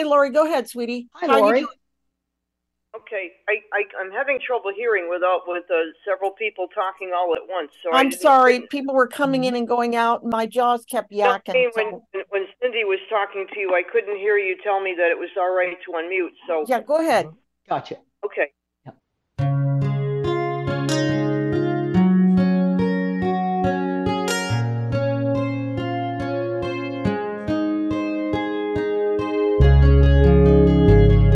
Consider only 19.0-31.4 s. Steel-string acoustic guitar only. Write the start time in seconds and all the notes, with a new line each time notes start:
19.39 C#3
19.81 G#3
20.24 F4
20.67 C#4
20.89 D#4
21.09 G#3
21.52 F4
21.94 F#3
22.37 C#4
22.79 A#4
23.22 F#4
23.64 C#4
24.06 G#4
24.28 A#4
24.49 A#2
24.92 C#4
25.35 C5
25.77 F4
26.20 C#4
26.62 C5
27.05 G#3
27.48 D#4
27.91 C5
28.33 G#4
28.76 D#4
29.19 C5
29.61 C#3 G#4
29.82 C#4
30.03 G#4
30.24 F3
30.46 D#4
30.67 G#4
30.88 C#3 G#4
31.10 C#4